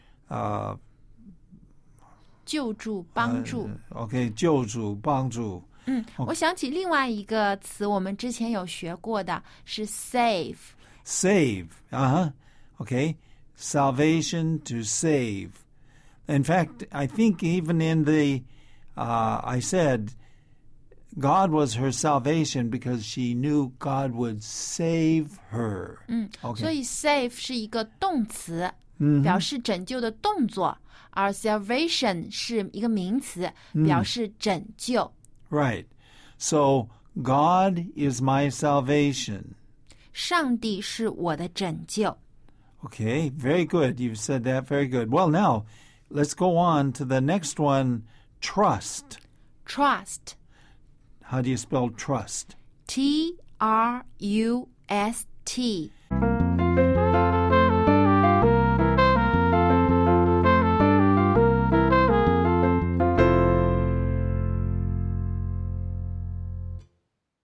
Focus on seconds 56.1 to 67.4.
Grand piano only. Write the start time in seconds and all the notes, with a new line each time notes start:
56.22 A#3 A#4
56.59 F4 F5
56.77 C4 C5
57.13 F3 F4
57.50 A3 A4
57.87 D4 D5
58.23 F4 F5
58.42 A#3 A#4
58.78 E3 E4
59.15 A#3 A#4
59.52 F4 F5
59.70 C4 C5
60.06 F3 F4
60.43 A3 A4
60.80 D4 D5
61.17 F4 F5
61.35 A#3 A#4
61.72 E3 E4
62.08 A#3 A#4
62.45 F4 F5
62.63 C4 C5
63.00 F3 F4
63.18 F3 C4 E4 F4 A4 C5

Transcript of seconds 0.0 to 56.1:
uh, 救助、帮助。okay 救助帮助。嗯，我想起另外一个词，我们之前有学过的是 save。Save. Uh huh. Okay. Salvation to save. In fact, I think even in the, uh, I said, God was her salvation because she knew God would save her. 嗯 OK 所以 save 是一个动词，表示拯救的动作，而 salvation 是一个名词，表示拯救。Right. So God is my salvation. 上帝是我的拯救。Okay, very good. You've said that very good. Well, now let's go on to the next one trust. Trust, How do you spell trust? T R U S T,